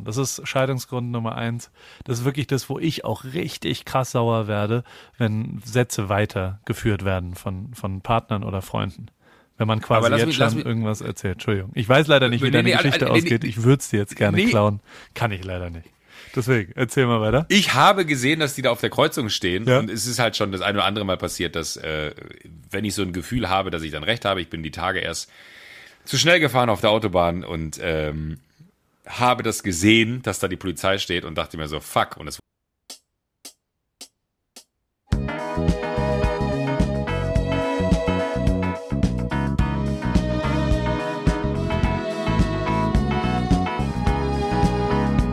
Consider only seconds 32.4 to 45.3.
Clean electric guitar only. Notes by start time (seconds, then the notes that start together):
35.13 muted clean electric guitar stroke
35.28 E3 B3 D#4
35.40 E3 B3 D#4
35.56 muted clean electric guitar stroke
35.68 muted clean electric guitar stroke
35.83 E3 B3 D#4
35.94 E3 B3 D#4
36.10 muted clean electric guitar stroke
36.22 E3 B3 D#4
36.38 muted clean electric guitar stroke
36.51 muted clean electric guitar stroke
36.67 E3 B3 D#4
36.95 muted clean electric guitar stroke
37.07 B3 E4 A4
37.23 muted clean electric guitar stroke
37.35 muted clean electric guitar stroke
37.52 B3 E4 A4
37.63 B3 E4 A4
37.80 muted clean electric guitar stroke
37.92 muted clean electric guitar stroke
38.08 B3 E4 A4
38.19 B3 E4 A4
38.35 muted clean electric guitar stroke
38.47 muted clean electric guitar stroke
38.63 B3 E4 A4
38.75 muted clean electric guitar stroke
38.90 muted clean electric guitar stroke
39.19 muted clean electric guitar stroke
39.31 E3 B3 D#4
39.47 muted clean electric guitar stroke
39.59 E3 B3 D#4
39.76 muted clean electric guitar stroke
39.88 muted clean electric guitar stroke
40.02 E3 B3 D#4
40.15 muted clean electric guitar stroke
40.31 muted clean electric guitar stroke
40.44 E3 B3 D#4
40.58 muted clean electric guitar stroke
40.71 muted clean electric guitar stroke
40.86 E3 B3 D#4
40.98 E3 B3 D#4
41.15 muted clean electric guitar stroke
41.26 E3 B3 D#4
41.43 muted clean electric guitar stroke
41.54 muted clean electric guitar stroke
41.70 B3 E4 A4
41.84 B3 E4 A4
41.98 muted clean electric guitar stroke
42.12 muted clean electric guitar stroke
42.27 B3 E4 A4
42.39 muted clean electric guitar stroke
42.54 muted clean electric guitar stroke
42.66 B3 E4 A4
42.83 muted clean electric guitar stroke
42.95 muted clean electric guitar stroke
43.11 B3 E4 A4
43.22 B3 E4 A4
43.38 muted clean electric guitar stroke
43.50 muted clean electric guitar stroke
43.66 B3 E4 A4
43.78 muted clean electric guitar stroke
43.94 muted clean electric guitar stroke
44.06 E3 B3 D#4
44.23 muted clean electric guitar stroke
44.36 muted clean electric guitar stroke
44.52 E3 B3 D#4
44.63 muted clean electric guitar stroke
44.79 muted clean electric guitar stroke
44.90 E3 B3 D#4
45.06 muted clean electric guitar stroke
45.18 muted clean electric guitar stroke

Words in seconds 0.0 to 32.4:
Das ist Scheidungsgrund Nummer eins. Das ist wirklich das, wo ich auch richtig krass sauer werde, wenn Sätze weitergeführt werden von, von Partnern oder Freunden. Wenn man quasi jetzt mich- schon mich- irgendwas erzählt. Entschuldigung. Ich weiß leider nicht, wie Nee, deine nee, Geschichte nee, ausgeht. Ich würde es dir jetzt gerne klauen. Kann ich leider nicht. Deswegen, erzähl mal weiter. Ich habe gesehen, dass die da auf der Kreuzung stehen Ja. und es ist halt schon das eine oder andere Mal passiert, dass äh, wenn ich so ein Gefühl habe, dass ich dann recht habe, ich bin die Tage erst zu schnell gefahren auf der Autobahn und ähm, habe das gesehen, dass da die Polizei steht und dachte mir so, fuck, und das